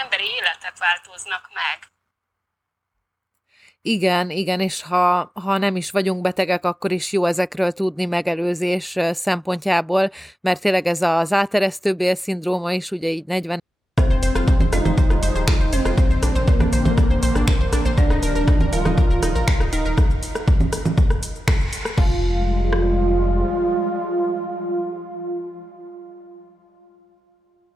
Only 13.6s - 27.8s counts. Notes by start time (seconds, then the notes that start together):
13.98 F3 G3 G#3 C4 F4 C5, kick, cross-stick, shaker
14.10 F1 C5, shaker
14.23 F1 C5, open hi-hat, shaker
14.35 F1 F4, cross-stick, shaker
14.48 C5, kick, shaker
14.60 F1 C5, low conga, shaker
14.73 F1 D#4 F4 D#5, cross-stick, open hi-hat, shaker
14.85 F1 C5, low conga, shaker
14.98 C5, kick, shaker
15.10 F1 F4, cross-stick, shaker
15.23 F1 C5, open hi-hat, shaker
15.35 D#1 C5, shaker
15.48 F4, finger snap, kick, cross-stick, shaker
15.60 F1 C5, shaker
15.73 F1 C4 C5, open hi-hat, shaker
15.85 F1 F4, cross-stick, shaker
15.98 D3 A#3 C4 C5, kick, shaker
16.10 A#1 C5, shaker
16.23 A#1 D4, cross-stick, open hi-hat, shaker
16.35 A#1 C5, shaker
16.48 A#3 A#4 C5, kick, shaker
16.60 A#1 D4, cross-stick, low conga, shaker
16.73 A#1 C5, open hi-hat, shaker
16.85 A#1 C5, low conga, shaker
16.98 D4, kick, cross-stick, shaker
17.10 A#1 C5, shaker
17.23 A#1 C5, open hi-hat, shaker
17.35 G#1 D4, cross-stick, shaker
17.48 C5, finger snap, kick, shaker
17.60 A#1 C5, shaker
17.73 A#1 D4, cross-stick, open hi-hat, shaker
17.85 A#1 C5, shaker
17.98 D#3 F3 G3 D4 A#4 D5, kick, shaker
18.10 D#1 D#4, cross-stick, shaker
18.23 D#1 A#4, open hi-hat, shaker
18.35 D#1 A#4, shaker
18.48 D#4, kick, cross-stick, shaker
18.60 D#1 A#4, low conga, shaker
18.73 D#1 F4 A#4 F5, open hi-hat, shaker
18.85 D#1 D#4, cross-stick, low conga, shaker
18.98 A#4, kick, shaker
19.10 D#1 A#4, shaker
19.23 D#1 D#4, cross-stick, open hi-hat, shaker
19.35 A#1 A#4, shaker
19.48 A#4, finger snap, kick, shaker
19.60 D#1 D#4, cross-stick, shaker
19.73 D#1 D#4 A#4 D#5, open hi-hat, shaker
19.85 D#1 A#4, shaker
19.98 kick, cross-stick, shaker
20.10 shaker
20.23 open hi-hat, shaker
20.35 cross-stick, shaker
20.48 kick, shaker
20.60 low conga, shaker
20.73 cross-stick, open hi-hat, shaker
20.85 low conga, shaker
20.98 kick, shaker
21.10 cross-stick, shaker
21.23 open hi-hat, shaker
21.35 shaker
21.48 finger snap, kick, cross-stick, shaker
21.60 shaker
21.73 open hi-hat, shaker
21.85 cross-stick, shaker
21.97 F1 F3 G3 G#3 F4 F5, kick, crash
22.73 cross-stick